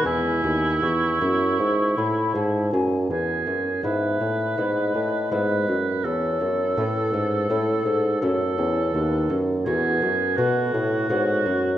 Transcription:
<<
  \new Staff \with { instrumentName = "Flute" } { \time 4/4 \key e \major \tempo 4 = 82 gis''4 cis'''4. b''8 a''8 gis''8 | b'4 e''4 dis''2 | cis''4 b'4 a'4 cis''4 | b'8 r8 b'2 cis''4 | }
  \new Staff \with { instrumentName = "Oboe" } { \time 4/4 \key e \major e'2.~ e'8 r8 | gis'4 b'2 b'4 | a'2. a'4~ | a'8 r8 gis'4 fis'2 | }
  \new Staff \with { instrumentName = "Lute" } { \clef bass \time 4/4 \key e \major << { <gis b e'>1 | r4 <gis b e'>4 <gis b e'>4 <gis b e'>4 | r4 <a cis' e'>4 <a cis' e'>4 <a cis' e'>4 | r4 <a b fis'>4 <a b fis'>4 <a b fis'>4 | } \\ { e,8 dis,8 e,8 fis,8 gis,8 a,8 gis,8 fis,8 | e,8 fis,8 gis,8 a,8 gis,8 a,8 gis,8 fis,8 | e,8 fis,8 a,8 gis,8 a,8 gis,8 fis,8 e,8 | dis,8 fis,8 e,8 fis,8 b,8 a,8 gis,8 fis,8 | } >> }
  \new Staff \with { instrumentName = "Bassoon" } { \clef bass \time 4/4 \key e \major e,8 dis,8 e,8 fis,8 gis,8 a,8 gis,8 fis,8 | e,8 fis,8 gis,8 a,8 gis,8 a,8 gis,8 fis,8 | e,8 fis,8 a,8 gis,8 a,8 gis,8 fis,8 e,8 | dis,8 fis,8 e,8 fis,8 b,8 a,8 gis,8 fis,8 | }
>>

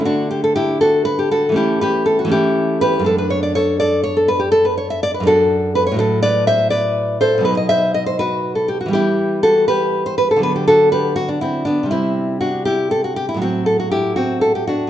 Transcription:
\new Staff \with { instrumentName = "Nylon-string guitar" } { \time 12/8 \key d \major \tempo 4. = 81 << { <d' fis'>8 g'16 a'16 <e' g'>8 <fis' a'>8 b'16 g'16 <fis' a'>8 <e' g'>8 <g' b'>8 a'16 fis'16 <e' g'>4 <g' b'>8 | a'16 b'16 cis''16 d''16 <a' cis''>8 <a' d''>8 cis''16 a'16 b'16 g'16 a'16 b'16 cis''16 e''16 d''16 b'16 <fis' a'>4 b'16 cis''16 | \key b \phrygian <a' c''>8 <b' d''>8 <c'' e''>8 <b' d''>4 <a' c''>8 b'16 dis''16 <c'' e''>8 dis''16 c''16 <fis' b'>8. a'16 g'16 fis'16 | <e' g'>4 <fis' a'>8 <g' b'>8. c''16 b'16 a'16 b'16 g'16 <fis' a'>8 <g' b'>8 fis'16 d'16 <c' e'>8 <b d'>8 |
<c' e'>4 <d' fis'>8 <e' g'>8 a'16 fis'16 g'16 e'16 <c' fis'>8 a'16 fis'16 <e' g'>8 <c' fis'>8 a'16 g'16 <d' fis'>8 | } \\ { <d a>2. <e a cis'>4. <e a cis'>4. | <fis, a d'>1~ <fis, a d'>8 <fis, a d'>4. | <a, fis fis'>2. <b, fis dis'>2. | <e g b>2. <d fis b>2. |
<c g>2. <a, fis>2. | } >> }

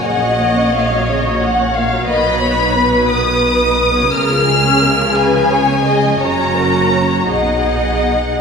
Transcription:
<<
  \new Staff \with { instrumentName = "Violin section" } { \time 6/8 \key fis \major \tempo 4. = 58 fis''4 eis''8 dis''8 r4 | b''4. dis'''4. | eis'''4. gis''4. | ais''4. fis''4. | }
  \new Staff \with { instrumentName = "Violin section" } { \time 6/8 \key fis \major dis''4. cis''8 fis''8 eis''8 | dis''8 cis''8 b'2 | ais'8 gis'8 ais'8 b'8 cis''8 dis''8 | cis''8 ais'8 cis''8 dis''4. | }
  \new Staff \with { instrumentName = "Viola section" } { \clef bass \time 6/8 \key fis \major << { cis''2. | b'2. | gis'2. | fis'4. gis'4. | } \\ { cis16 fis16 ais16 cis'16 ais16 fis16 cis16 fis16 ais16 cis'16 ais16 fis16 | dis16 fis16 b16 dis'16 b16 fis16 dis16 fis16 b16 dis'16 b16 fis16 | cis16 eis16 gis16 cis'16 gis16 eis16 cis16 eis16 gis16 cis'16 gis16 eis16 | cis'4. dis'4. | } >> }
  \new Staff \with { instrumentName = "Cello section" } { \clef bass \time 6/8 \key fis \major ais,2. | b,2. | cis2. | fis,4. b,4. | }
  \new Staff \with { instrumentName = "Double bass section" } { \clef bass \time 6/8 \key fis \major ais,,2. | b,,2. | cis,2. | fis,,4. b,,4. | }
>>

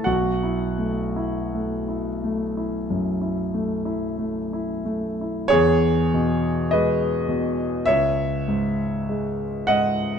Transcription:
<<
  \new Staff \with { instrumentName = "Grand piano" } { \time 4/4 \key e \major \tempo 4 = 47 <fis' fis''>2.~ <fis' fis''>8 r8 | <gis' cis''>4 <b' dis''>4 <cis'' e''>4. <dis'' fis''>8 | }
  \new Staff \with { instrumentName = "Grand piano" } { \time 4/4 \key e \major b,,16 e'16 a16 e'16 a16 e'16 a16 e'16 fis,16 e'16 a16 e'16 a16 e'16 a16 e'16 | e,8 b,8 gis8 b,8 cis,8 gis,8 gis8 gis,8 | }
>>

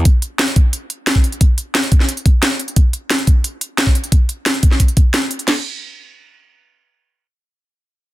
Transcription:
\new DrumStaff \with { instrumentName = "Drums" } \drummode { \time 4/4 \tempo 4 = 177 <hh bd>8 hh8 <hh sn>16 hh16 <hh bd>8 hh8 hh8 <hh sn>16 bd16 hh16 hh16 | <hh bd>8 hh8 <hh sn>16 hh16 <hh bd>16 sn16 hh16 hh16 <hh bd>8 <hh sn>8 hh16 hh16 | <hh bd>8 hh8 <hh sn>16 hh16 <hh bd>8 hh8 hh8 <hh sn>16 bd16 hh16 hh16 | <hh bd>8 hh8 <hh sn>16 hh16 <hh bd>16 sn16 <hh bd>16 hh16 <hh bd>8 <hh sn>8 hh16 hh16 |
<cymc sn>4 r4 r4 r4 | r4 r4 r4 r4 | }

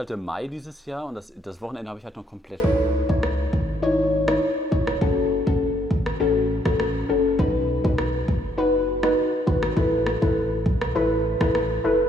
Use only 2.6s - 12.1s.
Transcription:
<<
  \new Staff \with { instrumentName = "Synth pluck" } { \time 4/4 \key cis \minor \tempo 4 = 101 <dis' e' cis''>8. <dis' e' cis''>16 r4 <dis' e' cis''>8. <dis' e' cis''>8. <dis' e' cis''>8 | <cis' fis' a'>8. <cis' fis' a'>16 r4 <cis' fis' a'>8. <cis' fis' a'>8. <cis' fis' a'>8 | <dis' fis' b'>8. <dis' fis' b'>16 r4 <dis' fis' b'>8. <dis' fis' b'>8. <dis' fis' b'>8 | <e' a' b'>8. <e' a' b'>16 r4 <e' a' b'>8. <e' a' b'>8. <e' a' b'>8 | }
  \new Staff \with { instrumentName = "Sub bass" } { \clef bass \time 4/4 \key cis \minor cis,8. cis,8. gis,,4. r8 e,,8 | fis,,8. fis,,8. gis,,8 a,,8. a,,8. fis,,8 | b,,8. b,,8. fis,,4. r8 gis,,8 | a,,8. a,,8. b,,8 a,,8. a,,8. fis,,8 | }
  \new DrumStaff \with { instrumentName = "Drums" } \drummode { \time 4/4 bd8. bd16 ss8 bd8 r8. ss16 r8 bd16 ss16 | bd8. bd16 r8 bd16 ss16 r8. <bd ss>16 ss4 | bd8. bd16 ss8 bd8 r8. ss16 r8 bd16 ss16 | bd8 ss16 bd16 r8 bd16 ss16 r8. <bd ss>16 ss4 | }
>>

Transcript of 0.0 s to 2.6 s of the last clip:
halt der Mai dieses Jahr und das, das Wochenende habe ich halt noch komplett